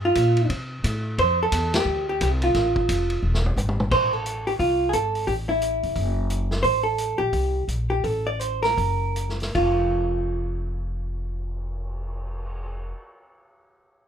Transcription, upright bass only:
Already playing: G2
0.16 A#2
0.50 C3
0.84 A2
1.18 F2
1.52 E2
1.85 D2
2.21 C2
2.55 A1
2.89 F1
3.23 E1
3.56 G#1
3.91 A1
4.60 C2
4.93 G#1
5.28 A1
5.83 F1
5.96 F#1
6.64 A1
7.19 A#1
7.33 C2
7.68 A#1
8.04 A1
8.78 F#1
9.55 F1

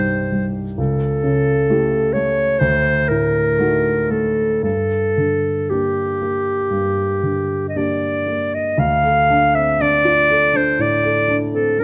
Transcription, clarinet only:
Already playing: C5
0.79 A4
2.13 C#5
2.59 C5
3.09 A#4
4.11 A4
4.64 A4
5.70 G4
7.69 D#5
7.77 D5
8.54 D#5
8.79 F5
9.55 E5
9.81 D5
10.56 C5
10.82 D5
11.54 A4
11.80 A#4

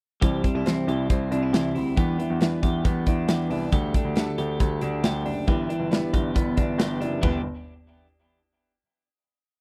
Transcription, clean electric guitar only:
0.21 G3 G4
0.44 D4
0.55 E4
0.66 C4
0.88 G4
1.10 C4
1.32 D4
1.43 E4
1.53 G4
1.75 E4
1.97 B3 G4
2.19 D4
2.41 B3
2.63 G4
2.85 B3
3.07 D4
3.29 G4
3.51 D4
3.72 A3 G4
3.94 D4
4.16 A3
4.38 G4
4.60 A3
4.82 D4
5.04 G4
5.26 D4
5.48 E3 G4
5.69 D4
5.91 B3
6.13 G4
6.35 B3
6.57 D4
6.79 G4
7.01 D4
7.22 E3 B3 D4 G4

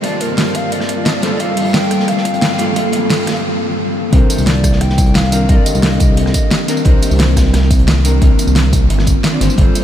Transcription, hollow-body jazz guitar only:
0.01 G3 A#3 F4
0.06 A5
1.22 G3 A#3 F4 A4
1.38 G3 A#3 F4
1.43 A4
2.58 G3 A#3 F4 A4
2.74 G3 A#3 F4
2.79 A4
4.10 D#3 C4 D4
4.15 A#4
5.31 D#3 C4 D4 A#4
5.46 D3 D#3 C4
5.51 A#4
6.67 D#3 C4 D4 A#4
6.83 D#3 C4 D4
6.88 A#4
8.03 D#3 C4 D4 A#4
8.19 D#3 C4 D4
8.24 A#4
9.31 D#3 C4 D4 D5
9.40 D#3 C4 D4 C5
9.56 G3 A#3 F4
9.60 A4

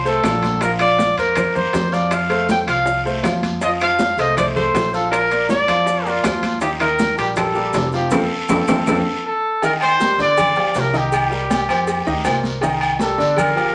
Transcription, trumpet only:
0.07 A4
0.63 A#4
0.81 D5
1.18 A#4
1.56 C5
1.93 D5
2.13 F5
2.51 G5
2.69 F5
3.63 D#5
3.83 F5
4.20 D#5
4.38 D5
4.55 C5
4.94 A4
5.11 A#4
5.50 D5
6.07 F4
6.62 G4
6.81 A#4
7.19 G4
7.38 A4
7.95 G4
8.13 A4
9.26 A4
9.64 A#4
9.83 C5
10.22 D5
10.80 A#4
10.97 G4
13.02 A4
13.39 A#4

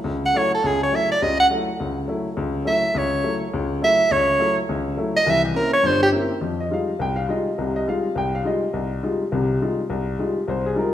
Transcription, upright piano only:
0.04 C#2
0.34 F#3 A3 E4
0.64 C#2
0.92 F#3 A3 E4
1.22 C#2 C#3
1.51 F#3 A3 E4
1.80 C#2
2.08 F#3 A3 E4
2.37 C#2
2.65 F#3 A3 E4
2.95 C#2
3.24 F#3 A3 E4
3.54 C#2
3.81 F#3 A3 E4
4.11 C#2
4.39 F#3 A3 E4
4.69 C#2
4.97 F#3 A3 E4
5.26 C2 E3
5.55 A#3 C4 C#4 E4
5.83 G1 G2
6.12 A#3 C4 C#4 E4
6.41 F2 F3
6.60 D#5
6.71 G3 G#3 D#4 F4 F5
6.99 C2 G5
7.16 F5
7.28 G3 G#3 D#4 F4 D#5
7.58 C2 C3
7.76 D#5
7.87 G3 G#3 D#4 F4 F5
8.15 C2 G5
8.35 F5
8.44 G3 G#3 D#4 F4 D#5
8.73 C2
9.03 G3 G#3 D#4 F4
9.32 C2 C3
9.61 G3 G#3 D#4 F4
9.90 C2
10.19 G3 G#3 D#4 F4
10.48 C2 C5
10.66 G#4
10.75 G3 G#3 D#4 F4 A#4

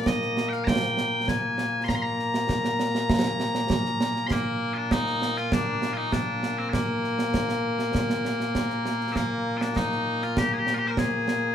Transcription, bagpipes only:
Already playing: A#2 A#3
0.07 D#5
0.49 F5 G5
0.64 G5 A#5
1.28 G#5
1.84 C6
1.89 A#5
1.95 C6
2.02 A#5
4.27 C6
4.31 A#3
4.74 D4 F4
4.92 D#4
5.38 F4
5.53 D4
5.93 D#4 F4
6.13 D4
6.58 C4
6.69 D4
6.73 A#3
9.12 A#3 C4
9.57 F4
9.62 D4
9.77 D#4
10.23 F4
10.38 G4
10.53 G#4
10.58 G4
10.74 F4
10.78 G4
10.87 A#4 C5
10.98 G#4

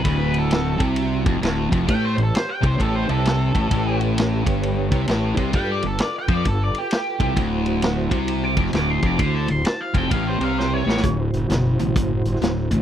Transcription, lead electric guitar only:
0.08 B4
0.39 A4
1.90 G5
2.05 C5
2.23 A4
2.35 C5
2.50 G5
2.67 C5
2.81 A4
2.96 C5
3.11 A4
5.56 G5
5.72 D5
5.87 A4
6.01 D5
6.19 G5
6.34 D5
6.48 A4
6.64 D5
6.78 G4
8.45 D6
8.76 D6
8.90 C6
9.06 D6
9.20 C6
9.35 A5
9.51 C6
9.66 A5
9.81 F5
9.97 G5
10.12 F5
10.28 C5
10.44 F5
10.58 C5
10.74 C#5

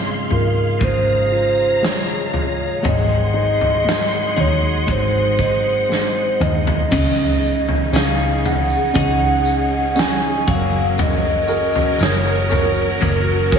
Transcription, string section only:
Already playing: G#4 F5 C6
0.82 A#5
2.85 D#5 F#5 C6
6.92 C#3 C#4 D#4 G#4
10.48 F#3 A#4
12.50 F#4

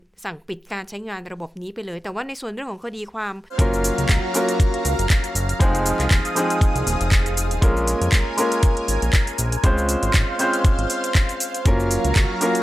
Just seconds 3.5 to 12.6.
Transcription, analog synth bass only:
3.59 F#1
3.98 C#2
4.09 C#2
4.85 C#2
4.99 F#1
5.35 F#1
5.60 F1
5.99 C2
6.11 D#1
6.75 C2
6.86 D#1
7.01 F1
7.51 D#1
7.62 A#1
8.01 F2
8.12 G#1
8.88 G#1
9.02 A#1
9.39 A#1
9.64 C#2
10.03 G#1
10.14 G#1
10.78 G#1
11.66 F#1
12.05 C#2
12.16 C#2

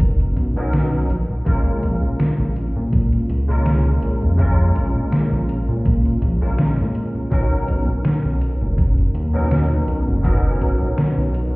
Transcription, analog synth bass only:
Already playing: F#1
0.37 B1
0.56 B1
1.10 A#1
1.83 A#1
2.39 A#1
2.76 A#2
3.29 C#2
4.03 A#1
4.22 F2
4.76 A#1
5.32 A#1
5.69 A#2
6.22 A#1
6.42 A#1
6.79 A#2
7.68 B1
8.25 B1
8.61 F#1
9.15 D#2
9.88 B1
10.08 F#1
10.61 B1
11.18 B1

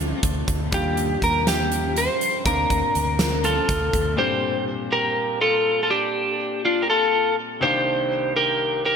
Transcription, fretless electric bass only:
Already playing: D2
0.23 D2
0.48 D2
0.73 D#2
1.22 D#2
2.45 D2
2.70 D2
2.95 D2
3.69 D2
3.93 D2

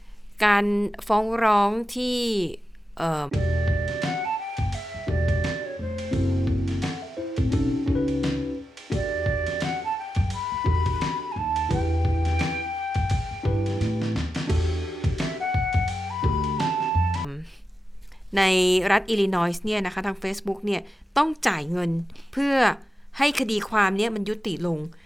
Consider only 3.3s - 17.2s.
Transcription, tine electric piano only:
3.31 D4 F#4 G4 A4
5.07 D4 F#4 G4 A4
6.11 C4 E4 F#4 A4
6.83 A4 F#5
7.02 E5
7.17 E4 C5
7.37 C4 A4
7.50 C#4 D#4 F#4 A4
7.86 C#4 D#4 F#4 A4
7.95 B4
8.90 D4 F#4 G4 A4
10.64 D4 F#4 G4 A4
11.69 D4 E4 G4 B4
13.43 D4 E4 G4 B4
14.48 D4 F#4 G4 A4
16.23 D4 F#4 G4 A4

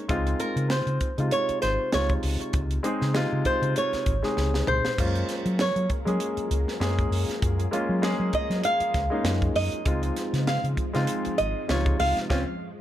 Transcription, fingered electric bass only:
0.09 C#2
0.56 C#3
0.86 C#3
1.01 muted fingered electric bass stroke
1.18 C#3
1.49 muted fingered electric bass stroke
1.63 G#1
1.94 C#2
2.24 C#2
2.40 muted fingered electric bass stroke
2.54 C#2
3.02 C#3
3.32 C#3
3.45 muted fingered electric bass stroke
3.62 C#3
3.93 muted fingered electric bass stroke
4.06 G#1
4.37 C#2
4.68 C#2
4.86 muted fingered electric bass stroke
4.98 F#2
5.46 F#3
5.76 F#3
5.90 muted fingered electric bass stroke
6.06 F#3
6.37 muted fingered electric bass stroke
6.50 C#2
6.80 F#2
7.11 F#2
7.29 muted fingered electric bass stroke
7.42 F#2
7.89 F#3
8.20 F#3
8.33 muted fingered electric bass stroke
8.50 F#3
8.80 muted fingered electric bass stroke
8.94 C#2
9.24 F#2
9.56 F#2
9.73 muted fingered electric bass stroke
9.86 C#2
10.33 C#3
10.64 C#3
10.77 muted fingered electric bass stroke
10.95 C#3
11.26 muted fingered electric bass stroke
11.39 G#1
11.69 C#2
12.00 C#2
12.17 muted fingered electric bass stroke
12.30 C#2

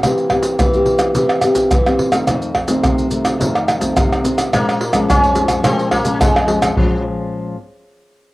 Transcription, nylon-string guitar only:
0.03 E3 A#3 C4 G4
0.31 A#3 C4 G4
0.59 E3
0.74 A#3 C4 G4
1.15 E3 A#3 C4 G4
1.43 A#3 C4 G4
1.72 E3
1.86 A#3 C4 G4
2.12 D#3 A3 C4
2.28 F2
2.68 D#3 A3 C4
2.84 C3
3.11 D#3 A3 C4
3.39 F2 D#3 A3 C4
3.80 D#3 A3 C4
3.97 C3
4.23 D#3 A3 C4
4.53 A#2 F3 G#3 C#4
4.93 F3 G#3 C#4
5.08 F2
5.34 F3 G#3 C#4
5.63 A#2 F3 G#3 C#4
6.04 F3 G#3 C#4
6.19 F2
6.47 F3 G#3 C#4
6.76 A#2 F3 G#3 C#4

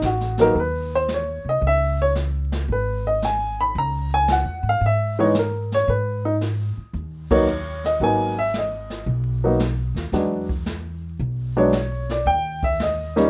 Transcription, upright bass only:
0.02 A1
0.55 D#2
1.45 C2
1.61 C#2
2.68 G#1
3.75 C#2
4.45 E2
4.63 G#2
4.81 G#2
5.88 G#2
6.77 muted upright bass stroke
6.93 D#2
8.00 G#1
9.06 B1
9.95 D#2
10.12 E2
11.19 B1
12.26 D#2

